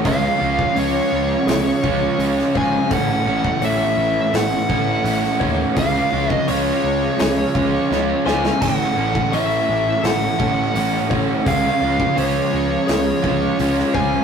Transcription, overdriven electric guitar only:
0.04 C#3 G#3 C#4 F4
0.39 G#3 C#4 F4
0.75 C#3 G#3 C#4 F4
1.83 G#3 C#4 F4
2.19 C#3 G#3 C#4 F4
2.54 G#3 C#4 F4
2.90 A2 E3 A3 C#4 E4
3.26 A3 C#4 E4
3.62 E3 A3 C#4 E4
4.69 A3 C#4 E4
5.05 E3 A3 C#4 E4
5.41 A3 C#4 E4
5.76 C#3 G#3 C#4 F4
6.12 G#3 C#4 F4
6.48 C#3 G#3 C#4 F4
7.54 G#3 C#4 F4
7.89 C#3 G#3 C#4 F4
8.25 G#3 C#4 F4
8.61 A2 E3 A3 C#4 E4
8.96 A3 C#4 E4
9.32 E3 A3 C#4 E4
10.39 A3 C#4 E4
10.74 E3 A3 C#4 E4
11.10 A3 C#4 E4
11.45 C#3 G#3 C#4 F4
11.81 G#3 C#4 F4
12.16 C#3 G#3 C#4 F4
13.22 G#3 C#4 F4
13.59 C#3 G#3 C#4 F4
13.94 G#3 C#4 F4

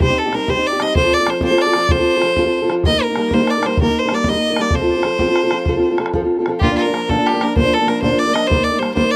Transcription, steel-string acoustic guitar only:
0.01 C3 G3 C4 D#4 G4
0.09 C4 D#4 G4
0.26 C4 D#4 G4
0.33 G3 C4 D#4 G4
0.47 C3 G3 C4 D#4 G4
0.57 C4 D#4 G4
0.73 C4 D#4 G4
0.80 G3 C4 D#4 G4
0.95 F3 C4 F4 A4
1.04 C4 F4 A4
1.21 C4 F4
1.27 F3 C4 F4 A4
1.43 F3 C4 F4 A4
1.50 C4 F4 A4
1.67 C4 F4 A4
1.75 F3 C4 F4
1.90 F3 C4 F4 A4
1.99 C4 F4 A4
2.16 C4 F4 A4
2.23 F3 C4 F4 A4
2.38 F3 C4 F4 A4
2.47 C4 F4
2.62 C4 F4 A4
2.69 F3 C4 F4 A4
2.85 D#3 G3 A#3 D#4 A#4
2.92 A#3 D#4 A#4
3.10 A#3 D#4
3.17 G3 A#3 D#4 A#4
3.32 D#3 G3 A#3 D#4 A#4
3.42 A#3 D#4 A#4
3.58 A#3 D#4 A#4
3.65 G3 A#3 D#4 A#4
3.81 D#3 G3 A#3 D#4 A#4
3.90 A#3 D#4
4.05 A#3 D#4 A#4
4.12 G3 A#3 D#4 A#4
4.27 D#3 G3 A#3 D#4 A#4
4.34 A#3 D#4 A#4
4.50 A#3 D#4 A#4
4.59 G3 A#3 D#4 A#4
4.73 F3 C4 F4 A4
4.81 C4 F4 A4
4.97 C4 F4 A4
5.04 F3 C4 F4 A4
5.19 F3 C4 F4 A4
5.27 C4 F4 A4
5.43 C4 F4 A4
5.51 F3 C4 F4 A4
5.67 F3 C4 F4 A4
5.76 C4 F4 A4
5.91 C4 F4 A4
5.98 F3 C4 F4 A4
6.14 F3 C4 F4 A4
6.23 C4 F4 A4
6.39 C4 F4 A4
6.47 F3 C4 F4 A4
6.62 A#2 D3 F3 A#3 D4 A#4
6.70 F3 A#3 D4 A#4
6.86 F3 A#3 D4 A#4
6.93 F3 A#3 D4 A#4
7.09 A#2 D3 F3 A#3 D4 A#4
7.17 F3 A#3 D4 A#4
7.33 F3 A#3 D4 A#4
7.40 F3 A#3 D4 A#4
7.55 A#2 D3 F3 A#3 D4 A#4
7.63 F3 A#3 D4 A#4
7.78 F3 A#3 D4 A#4
7.87 F3 A#3 D4 A#4
8.02 A#2 D3 F3 A#3 D4 A#4
8.10 F3 A#3 D4 A#4
8.27 F3 A#3 D4 A#4
8.34 F3 A#3 D4 A#4
8.49 D#3 G3 A#3 D#4 A#4
8.57 A#3 D#4 A#4
8.72 A#3 D#4 A#4
8.79 G3 A#3 D#4 A#4
8.95 D#3 G3 A#3 D#4 A#4
9.03 A#3 D#4 A#4

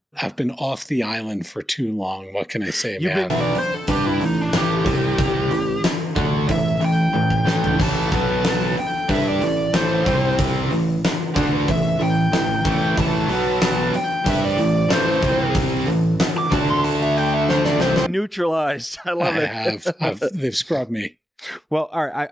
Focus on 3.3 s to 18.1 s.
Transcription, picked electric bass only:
Already playing: B1
3.56 muted picked electric bass stroke
3.88 G2
4.21 A1
4.53 A1
4.86 C2
5.51 A1
6.16 D2
6.49 A1
6.81 A1
7.14 A1
7.47 A1
7.80 A1
8.12 B1
8.77 muted picked electric bass stroke
9.10 G2
9.42 A1
9.74 A1
10.06 C2
10.71 A1
11.36 D2
11.69 A1
12.00 A1
12.32 A1
12.65 A1
12.98 A1
13.28 B1
13.94 muted picked electric bass stroke
14.26 G2
14.57 A1
14.89 A1
15.23 C2
15.87 A1
16.52 D2
17.80 C2

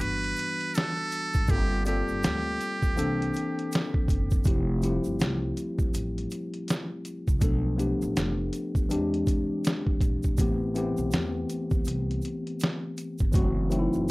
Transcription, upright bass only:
0.01 G1
1.35 G#1
1.50 G1
2.10 G1
2.25 D2
2.99 C2
4.09 F#1
4.46 F1
5.06 G1
5.20 C2
5.94 A1
7.28 C2
7.42 B1
8.02 A1
8.17 F1
8.91 E2
10.01 A#1
10.39 A1
10.98 B1
11.13 E2
11.87 C2
13.21 G1
13.35 F#1
13.95 F#1

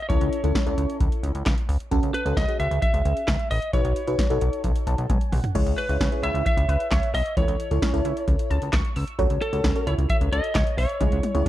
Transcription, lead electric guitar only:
0.02 D#5
0.09 C#5
2.14 B4
2.37 D#5
2.60 E5
2.82 E5
3.51 D#5
3.73 C#5
5.78 B4
6.24 E5
6.46 E5
7.15 D#5
7.37 C#5
9.42 A4
9.87 C#5
10.10 E5
10.33 D#5
10.78 C#5

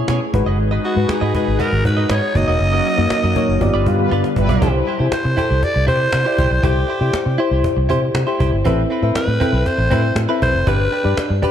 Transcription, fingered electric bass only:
0.09 B2
0.34 G#1
0.46 F#1
0.59 G#1
0.96 G#2
1.09 muted fingered electric bass stroke
1.22 G#2
1.48 G#1
1.73 G#1
1.85 G#2
2.10 G#2
2.35 F#1
2.48 E1
2.60 F#1
2.98 F#2
3.11 muted fingered electric bass stroke
3.24 F#2
3.49 F#1
3.61 G1
3.74 G1
3.86 G2
4.12 G2
4.37 G1
4.49 B1
4.62 C2
5.00 C3
5.12 muted fingered electric bass stroke
5.25 C3
5.51 C2
5.76 C2
5.88 C3
6.14 C3
6.38 C2
6.51 B1
6.63 C2
7.01 C3
7.14 muted fingered electric bass stroke
7.26 C3
7.51 C2
7.77 C2
7.90 C3
8.15 C3
8.40 C2
8.52 G1
8.65 A1
9.02 A2
9.15 muted fingered electric bass stroke
9.27 A2
9.53 B1
9.78 A1
9.91 A2
10.15 A2
10.42 B1
10.54 F1
10.67 G1
11.05 G2
11.18 muted fingered electric bass stroke
11.30 G2

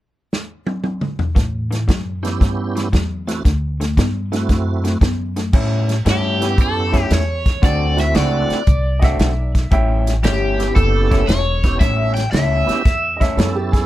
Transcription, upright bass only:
1.36 A2
1.88 F#2
2.41 G2
2.94 E2
3.45 D2
3.97 G2
4.49 F#2
5.01 F#2
5.53 A2
6.06 G2
6.59 F#2
7.11 E2
7.63 D2
8.15 C#2
8.50 muted upright bass stroke
8.68 C2
9.19 B1
9.72 A1
10.23 G1
10.76 F#1
11.28 E1
11.81 A1
12.32 C#2
12.69 muted upright bass stroke
12.85 E2
13.37 F#2

